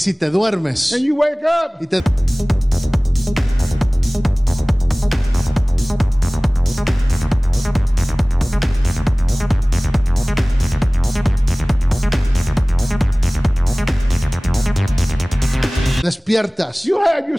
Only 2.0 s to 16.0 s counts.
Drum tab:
HH |xxoxxxoxxxoxxxox|xxoxxxoxxxoxxxox|xxoxxxoxxxoxxxox|xxoxxxoxxxoxxxox|
SD |------------o---|------------o---|------------o---|------------o---|
BD |o---o---o---o---|o---o---o-o-o---|o---o---o---o---|o---o---o-o-o---|

HH |xxoxxxoxxxoxxxox|xxoxxxoxxxoxxxox|xxoxxxoxxxoxxxox|xxoxxxoxxxoxxxox|
SD |------------o---|------------o---|------------o---|------------o---|
BD |o---o---o---o---|o---o---o-o-o---|o---o---o---o---|----------------|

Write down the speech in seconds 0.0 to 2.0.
si te duermes and you wake up, y te